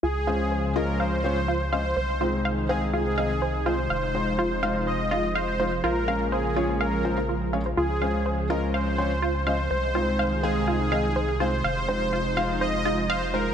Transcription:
0.03 C#2 C#3 F3 G#3 F4 G#4 C5
0.27 G#3 C#4 F4 C5 F5
0.52 C5
0.76 G#3 C#4 F4 A#4 D#5
1.00 C5 F5
1.24 G#3 C#4 F4 C5 C#5
1.48 F4
1.72 G#3 C#4 F4 C5 D#5 F5
1.97 C2 C3 D#3 D#4 G#4 C5
2.21 G#3 C4 D#4 F4 C5
2.45 F5
2.69 G#3 C4 D#4 G#4 C5 F5
2.93 F4 G#4
3.18 G#3 C4 D#4 D#5 F5
3.42 C5
3.66 G#3 C4 D#4 F4 C5 F5
3.90 F1 F3 F4 F5
4.14 G#3 D#4 F4 C5
4.39 F4
4.63 G#3 D#4 F4 F5
4.87 C5 D#5
5.11 G#3 D#4 F4 D#5
5.35 C5 F5
5.60 G#3 D#4 F4 C5 F5
5.84 A#1 C#3 A#3 F4 A#4
6.08 G#3 C#4 F4 A#4 F5
6.32 G#4 C5
6.56 G#3 C#4 F4 C#5
6.81 A#4 F5
7.05 G#3 C#4 F4 C5
7.18 F4
7.29 F4
7.53 G#3 C#4 F4 C#5 F5
7.66 C5
7.77 C#2 F4 G#4 C5
8.02 G#3 C#4 F4 C5 F5
8.26 C5
8.50 G#3 C#4 F4 A#4 D#5
8.74 C5 F5
8.98 G#3 C#4 F4 C5 C#5
9.22 F4
9.47 G#3 C#4 F4 C5 D#5 F5
9.71 C2 C3 D#3 G#3 D#4 G#4 C5
9.95 G#3 C4 D#4 F4 C5
10.19 F5
10.43 G#3 C4 D#4 G#4 C5 F5
10.68 F4 G#4
10.92 G#3 C4 D#4 D#5 F5
11.16 C5
11.40 G#3 C4 D#4 F4 C5 F5
11.64 F1 F3 G#3 D#4 F4 F5
11.89 G#3 D#4 F4 C5
12.13 F4
12.37 G#3 D#4 F4 F5
12.61 C5 D#5
12.85 G#3 D#4 F4 D#5
13.09 C5 F5
13.34 G#3 D#4 F4 A#4 C5 F5

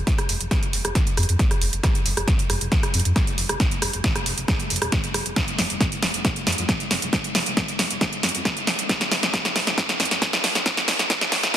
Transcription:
0.07 kick, snare, closed hi-hat
0.18 cross-stick, closed hi-hat
0.29 F1, open hi-hat
0.41 F1, closed hi-hat
0.51 kick, cross-stick, snare, closed hi-hat
0.63 closed hi-hat
0.73 F1, open hi-hat
0.85 F1, cross-stick, closed hi-hat
0.95 kick, snare, closed hi-hat
1.07 closed hi-hat
1.17 F2, cross-stick, open hi-hat
1.23 closed hi-hat
1.29 F2, closed hi-hat
1.39 kick, snare, closed hi-hat
1.51 cross-stick, closed hi-hat
1.61 F1, open hi-hat
1.73 F1, closed hi-hat
1.83 kick, cross-stick, snare, closed hi-hat
1.95 closed hi-hat
2.06 F1, open hi-hat
2.17 F1, cross-stick, closed hi-hat
2.28 kick, snare, closed hi-hat
2.39 closed hi-hat
2.50 F1, cross-stick, open hi-hat
2.61 F1, closed hi-hat
2.72 kick, snare, closed hi-hat
2.83 cross-stick, closed hi-hat
2.94 F2, open hi-hat
3.00 closed hi-hat
3.05 F2, closed hi-hat
3.16 kick, cross-stick, snare, closed hi-hat
3.27 closed hi-hat
3.38 F1, open hi-hat
3.49 F1, cross-stick, closed hi-hat
3.60 kick, snare, closed hi-hat
3.71 closed hi-hat
3.82 F1, cross-stick, open hi-hat
3.93 F1, closed hi-hat
4.04 kick, snare, closed hi-hat
4.16 cross-stick, closed hi-hat
4.26 F1, open hi-hat
4.38 F1, closed hi-hat
4.48 kick, cross-stick, snare, closed hi-hat
4.60 closed hi-hat
4.70 F1, open hi-hat
4.76 closed hi-hat
4.82 D#1, cross-stick, closed hi-hat
4.92 kick, snare, closed hi-hat
5.04 closed hi-hat
5.14 F1, cross-stick, open hi-hat
5.26 F1, closed hi-hat
5.36 kick, snare, closed hi-hat
5.48 closed hi-hat
5.58 F1, snare, open hi-hat
5.70 F1, closed hi-hat
5.81 kick, snare, closed hi-hat
5.92 closed hi-hat
6.03 F1, snare, open hi-hat
6.14 F1, closed hi-hat
6.25 kick, snare, closed hi-hat
6.36 closed hi-hat
6.47 F2, snare, open hi-hat
6.52 closed hi-hat
6.58 F2, closed hi-hat
6.69 kick, snare, closed hi-hat
6.80 closed hi-hat
6.91 F1, snare, open hi-hat
7.02 F1, closed hi-hat
7.13 kick, snare, closed hi-hat
7.24 closed hi-hat
7.35 F1, snare, open hi-hat
7.46 F1, closed hi-hat
7.57 kick, snare, closed hi-hat
7.68 closed hi-hat
7.79 F1, snare, open hi-hat
7.90 F1, closed hi-hat
8.01 kick, snare, closed hi-hat
8.13 closed hi-hat
8.23 F2, snare, open hi-hat
8.29 closed hi-hat
8.35 F2, closed hi-hat
8.45 kick, snare, closed hi-hat
8.57 closed hi-hat
8.67 F1, snare, open hi-hat
8.79 F1, closed hi-hat
8.89 kick, snare, closed hi-hat
9.01 snare, closed hi-hat
9.11 F1, snare, open hi-hat
9.23 F1, snare, closed hi-hat
9.34 kick, snare, closed hi-hat
9.45 snare, closed hi-hat
9.56 F1, snare, open hi-hat
9.67 F1, snare, closed hi-hat
9.78 kick, snare, closed hi-hat
9.89 snare, closed hi-hat
10.00 F2, snare, open hi-hat
10.05 closed hi-hat
10.11 F2, snare, closed hi-hat
10.22 kick, snare, closed hi-hat
10.33 snare, closed hi-hat
10.44 F1, snare, open hi-hat
10.55 F1, snare, closed hi-hat
10.66 kick, snare, closed hi-hat
10.77 snare, closed hi-hat
10.88 F1, snare, open hi-hat
10.99 F1, snare, closed hi-hat
11.10 kick, snare, closed hi-hat
11.21 snare, closed hi-hat
11.32 F1, snare, open hi-hat
11.43 F1, snare, closed hi-hat

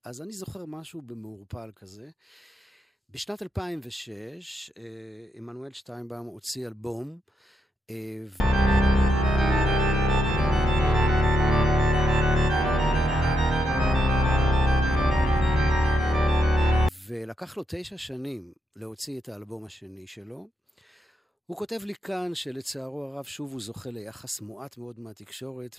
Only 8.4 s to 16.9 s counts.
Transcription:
Already playing: C1 C2
8.40 A5
8.52 G2 G5
8.66 A5
8.81 G5
8.95 A5
9.09 C1 C2 G5
9.23 D#5
9.37 D#4 G5
9.51 A5
9.65 G2 G5
9.78 A5
9.93 G5
10.08 A5
10.23 D1 D2 A5
10.37 D5
10.52 F#5
10.66 A5
10.79 A2 F#5
10.94 A5
11.08 F#5
11.22 A5
11.37 A2 F#5
11.50 D5
11.64 F#5
11.78 A5
11.93 A2 F#5
12.07 A5
12.21 F#5
12.36 A5
12.49 D#1 D#2 G5
12.64 D5
12.78 A#5
12.94 G5
13.07 A#2 A#5
13.21 G5
13.37 A#5
13.50 G5
13.65 C1 C2 G5
13.79 D#5
13.94 A5
14.08 G5
14.23 G2 A5
14.37 G5
14.52 A5
14.66 G5
14.81 D1 D2 G5
14.96 D5
15.10 A#5
15.26 G5
15.41 D3 A#5
15.55 G5
15.69 A#5
15.83 G5
15.98 D1 D2 F#5
16.13 D5
16.27 A5
16.42 F#5
16.56 A2 A5
16.72 F#5

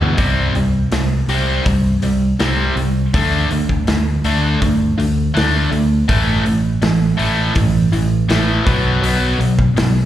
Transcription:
Already playing: D2 E2 B2 E3
0.00 floor tom
0.18 C2 C3 G3 C4, kick, open hi-hat
0.54 C2 C3 G3, open hi-hat
0.91 C2 C3 G3, snare, open hi-hat
1.28 C2 C3 G3 C4, open hi-hat
1.65 C2 C3 G3, kick, open hi-hat
2.02 C2 C3 G3, open hi-hat
2.39 C2 C3 G3 C4, snare, open hi-hat
2.76 C2 C3 G3, open hi-hat
3.14 D2 D3 A3 D4, kick, open hi-hat
3.51 D2 D3 A3, open hi-hat
3.69 kick
3.87 D2 D3 A3, snare, open hi-hat
4.24 D2 D3 A3 D4, open hi-hat
4.61 D2 D3 A3, kick, open hi-hat
4.98 D2 D3 A3, open hi-hat
5.34 D2 D3 A3 D4, snare, open hi-hat
5.71 D2 D3 A3, open hi-hat
6.08 A1 A2 E3 A3, kick, open hi-hat
6.44 A1 A2 E3, open hi-hat
6.82 A1 A2 E3, snare, open hi-hat
7.17 A1 A2 E3 A3, open hi-hat
7.55 A1 A2 E3, kick, open hi-hat
7.92 A1 A2 E3, open hi-hat
8.28 A1 A2 E3 A3, snare, open hi-hat
8.65 B1 B2 F#3 B3, kick, open hi-hat
9.02 B1 B2 F#3 B3, open hi-hat
9.39 B1 B2 F#3, open hi-hat
9.59 kick
9.74 B1 B2 F#3, snare, open hi-hat

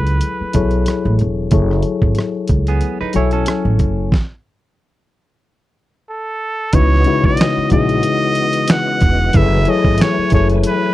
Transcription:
Already playing: C#2 F#3 E4 G#4 A4 B4
0.07 closed hi-hat
0.21 closed hi-hat
0.41 muted upright bass stroke
0.53 B1 F#3 E4 G#4 A4 C#5, kick, closed hi-hat
0.71 closed hi-hat
0.86 cross-stick, closed hi-hat
1.05 A1
1.19 E1, closed hi-hat
1.51 F#1 F#3 E4 G#4 A4 C#5, kick, closed hi-hat
1.71 cross-stick
1.83 closed hi-hat
2.02 G#1, kick
2.15 cross-stick, closed hi-hat
2.48 C#2, kick, closed hi-hat
2.67 B3 G#4, closed hi-hat
2.81 closed hi-hat
3.01 D#4 B4, muted upright bass stroke
3.13 B1 F#3 E4 A4 C#5 G#5, closed hi-hat
3.31 C#4 A4, closed hi-hat
3.46 cross-stick, closed hi-hat
3.65 A1
3.79 F#1, kick, closed hi-hat
4.12 kick, snare
6.09 A4
6.73 C#2 C#3 E3 G#3 B3 D#4 E4 F#4 B4 C#5 D#5, kick, closed hi-hat
6.94 snare
7.04 C#3 G#3 D#4 E4 F#4 B4, closed hi-hat
7.14 C#5
7.24 B1 D#5, kick
7.37 snare, closed hi-hat
7.42 finger snap
7.57 muted upright bass stroke
7.70 A#1 C#3 G#3 D#4 E4 F#4 G#4 D#5, kick, closed hi-hat
7.89 closed hi-hat
8.03 closed hi-hat
8.35 closed hi-hat
8.53 closed hi-hat
8.68 F#5, finger snap, snare, closed hi-hat
9.01 E1, kick, closed hi-hat
9.33 F#1 F#3 A3 E4 G#4 A4 B4 E5 G#5, kick, closed hi-hat
9.55 snare
9.65 F#3 E4 G#4 A4 C#5, closed hi-hat
9.70 D#5
9.84 G#1, kick
9.98 C#5, snare, closed hi-hat
10.02 finger snap
10.18 muted upright bass stroke
10.30 F#1 F#3 E4 G#4 A4 C#5, kick, closed hi-hat
10.35 C#5
10.50 closed hi-hat
10.64 closed hi-hat
10.68 B4

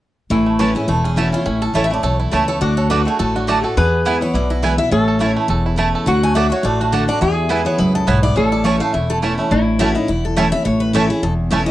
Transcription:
0.30 A1 A2 E3 E4
0.46 A3
0.59 E3 A3 C#4 E4 B4 C#5 A5
0.75 C#4 E4 G#4
0.88 E1 E2 A3 A4
1.04 C#4 G#4
1.16 E3 A3 C#4 E4 F#4 C#5 A5
1.32 C#4 E4 F4
1.46 A1 A2 C#4 E4
1.62 A4
1.74 A1 E3 A3 C#4 E4 C#5 A5
1.84 E5
1.90 A3 C#4 E4 D5
2.03 B1 E2 A4 C#5
2.20 E4
2.31 C#2 E3 A3 C#4 E4 A4 C#5 A5
2.48 A4 C#5
2.61 D2 D3 D4 F#4 D5
2.77 A4 C#5
2.90 D3 A3 D4 F#4 B4 D5 A5
3.05 A3 D4 F#4 G#4
3.19 A1 A2 A4
3.36 D4 F#4
3.47 D3 A3 D4 F#4 D5 A5
3.64 D4 F#4 A4
3.77 E2 B3 G#4 B4
4.05 E3 G#3 B3 E4 B4 G#5
4.21 B3 E4 C#5
4.34 B1 B2 E4 D5
4.50 E4 F#4
4.62 E3 G#3 B3 E4 B4 G#5
4.78 B3 E4 E5
4.91 A1 A2 C#4 A4 C#5
5.08 A4
5.19 E3 A3 C#4 E4 C#5 A5
5.37 A3
5.48 E1 E2 A4
5.66 E4
5.76 E3 A3 C#4 E4 C#5 A5
5.95 A4
6.06 D2 D3 F#3 F#4 F#5
6.23 A3 G#5
6.34 D3 F#3 A3 D4 F#4 D5 E5 A5
6.50 D4 F#4 C#5
6.63 A1 A2 A3 D5
6.81 D4 F#4
6.92 D3 A3 D4 F#4 A4 D5 A5
7.08 D4 F#4 D5
7.21 E2 E4 G#4 E5
7.49 E3 G#3 B3 E4 B4 G#5
7.65 B3 E4 C#5
7.78 C#2 F#2 E4 B4
7.95 E4 A4
8.07 B1 G#2 B3 E4 B4 C#5 G#5
8.23 E4 D5
8.36 A1 A2 C#4 A4 C#5
8.52 A4 D5
8.64 E3 A3 C#4 E4 C#5 E5 A5
8.80 A3 C#4 E4 F5
8.93 E1 E2 E4 E5
9.10 A3 A4
9.22 E3 A3 C#4 E4 C#5 A5
9.38 A3 C#4 E4
9.51 A1 A2 E4
9.79 E3 A3 C#4 E4 F#4 C#5 A5
9.95 C#4 D#4 E4
10.08 E1 E2 E4
10.25 A4
10.36 E3 A3 C#4 E4 C#5 A5
10.52 C#4 E4 E5
10.65 A1 A2 C#5
10.80 B4
10.93 E3 A3 C#4 E4 A4 C#5 A5
11.10 C#4 E4 G#4
11.23 E1 E2 A4
11.51 E3 A3 C#4 E4 C#5 A5
11.66 E4 D#5

